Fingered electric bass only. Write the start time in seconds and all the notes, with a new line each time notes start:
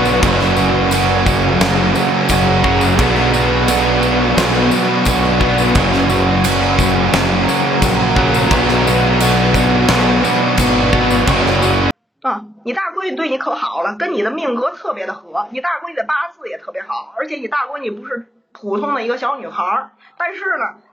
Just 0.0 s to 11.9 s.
Already playing: B1
0.23 F#1
1.61 F#1
2.30 F#1
2.99 B1
4.37 B1
5.07 B1
5.75 F#1
7.14 F#1
7.82 A#1
8.51 B1
9.89 B1
10.58 G#1
11.28 F#1